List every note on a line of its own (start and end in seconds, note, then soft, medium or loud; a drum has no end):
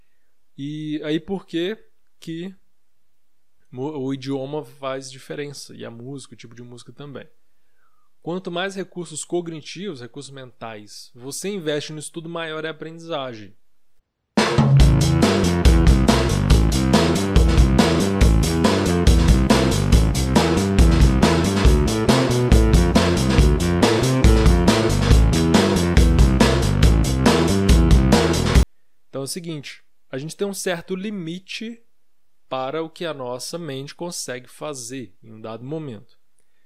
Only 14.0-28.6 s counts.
14.37 snare medium
14.58 mid tom medium
14.79 14.98 A1 medium
14.79 kick loud
14.79 closed hi-hat medium
15.01 15.20 E2 medium
15.01 closed hi-hat medium
15.22 15.41 G2 medium
15.22 snare loud
15.22 closed hi-hat medium
15.43 15.62 F2 medium
15.43 closed hi-hat medium
15.65 15.84 E2 medium
15.65 kick loud
15.65 closed hi-hat medium
15.87 16.05 C2 medium
15.87 kick medium
15.87 closed hi-hat medium
16.08 16.27 C2 medium
16.08 snare loud
16.08 closed hi-hat medium
16.29 16.48 G1 medium
16.29 closed hi-hat medium
16.50 16.69 A1 medium
16.50 kick loud
16.50 closed hi-hat medium
16.72 16.91 C2 medium
16.72 closed hi-hat medium
16.93 17.12 E2 medium
16.93 snare medium
16.93 closed hi-hat medium
17.15 17.34 G2 medium
17.15 closed hi-hat medium
17.36 17.55 E2 medium
17.36 kick loud
17.36 closed hi-hat medium
17.48 snare soft
17.58 17.76 C2 medium
17.58 kick medium
17.58 closed hi-hat medium
17.79 17.98 E2 medium
17.79 snare loud
17.79 closed hi-hat medium
17.99 18.18 G2 medium
17.99 closed hi-hat medium
18.21 18.41 A1 medium
18.21 kick loud
18.21 closed hi-hat medium
18.43 18.62 E2 medium
18.43 closed hi-hat medium
18.64 18.83 G2 medium
18.64 snare loud
18.64 closed hi-hat medium
18.86 19.05 F2 medium
18.86 closed hi-hat medium
19.07 19.26 E2 medium
19.07 kick loud
19.07 closed hi-hat medium
19.18 snare soft
19.28 19.47 C2 medium
19.28 kick medium
19.28 closed hi-hat medium
19.50 19.69 C2 medium
19.50 snare loud
19.50 closed hi-hat medium
19.71 19.91 G1 medium
19.71 closed hi-hat medium
19.92 20.12 A1 medium
19.92 kick loud
19.92 closed hi-hat medium
20.14 20.33 C2 medium
20.14 closed hi-hat medium
20.35 20.55 E2 medium
20.35 snare medium
20.35 closed hi-hat medium
20.56 20.76 G2 medium
20.56 closed hi-hat medium
20.79 20.98 E2 medium
20.79 kick loud
20.79 closed hi-hat medium
20.91 snare soft
21.00 21.20 C2 medium
21.00 kick medium
21.00 closed hi-hat medium
21.22 21.41 E2 medium
21.22 snare medium
21.22 closed hi-hat medium
21.43 21.63 G2 medium
21.43 closed hi-hat medium
21.55 snare soft
21.65 21.84 D2 medium
21.65 kick medium
21.65 closed hi-hat medium
21.86 22.05 A2 medium
21.86 closed hi-hat medium
22.08 22.27 C3 medium
22.08 snare medium
22.08 closed hi-hat medium
22.29 22.49 B2 medium
22.29 closed hi-hat medium
22.52 22.71 A2 medium
22.52 kick loud
22.52 closed hi-hat medium
22.73 22.92 F2 medium
22.73 kick medium
22.73 closed hi-hat medium
22.94 23.13 F2 medium
22.94 snare medium
22.94 closed hi-hat medium
23.16 23.35 C2 medium
23.16 closed hi-hat medium
23.29 snare soft
23.38 23.57 D2 medium
23.38 kick loud
23.38 closed hi-hat medium
23.60 23.78 F2 medium
23.60 closed hi-hat medium
23.81 24.00 A2 medium
23.81 snare loud
23.81 closed hi-hat medium
24.02 24.21 C3 medium
24.02 closed hi-hat medium
24.24 24.43 A2 medium
24.24 kick loud
24.24 closed hi-hat medium
24.36 snare soft
24.46 24.65 F2 medium
24.46 kick medium
24.46 closed hi-hat medium
24.67 24.86 A2 medium
24.67 snare medium
24.67 closed hi-hat medium
24.89 25.11 G1 medium
24.89 closed hi-hat medium
25.01 snare soft
25.11 25.30 A1 medium
25.11 kick loud
25.11 closed hi-hat medium
25.32 25.51 E2 medium
25.32 closed hi-hat medium
25.54 25.73 G2 medium
25.54 snare medium
25.54 closed hi-hat medium
25.75 25.94 F2 medium
25.75 closed hi-hat medium
25.97 26.16 E2 medium
25.97 kick loud
25.97 closed hi-hat medium
26.19 26.37 C2 medium
26.19 kick medium
26.19 closed hi-hat medium
26.40 26.60 C2 medium
26.40 snare loud
26.40 closed hi-hat medium
26.62 26.81 G1 medium
26.62 closed hi-hat medium
26.83 27.02 A1 medium
26.83 kick loud
26.83 closed hi-hat medium
27.04 27.24 C2 medium
27.04 closed hi-hat medium
27.26 27.46 E2 medium
27.26 snare loud
27.26 closed hi-hat medium
27.48 27.67 G2 medium
27.48 closed hi-hat medium
27.69 27.88 E2 medium
27.69 kick loud
27.69 closed hi-hat medium
27.91 28.10 C2 medium
27.91 kick medium
27.91 closed hi-hat medium
28.12 28.32 E2 medium
28.12 snare loud
28.12 closed hi-hat medium
28.33 28.54 E1 medium
28.33 closed hi-hat medium
28.45 snare soft
28.55 28.63 F1 medium
28.55 kick loud
28.55 closed hi-hat medium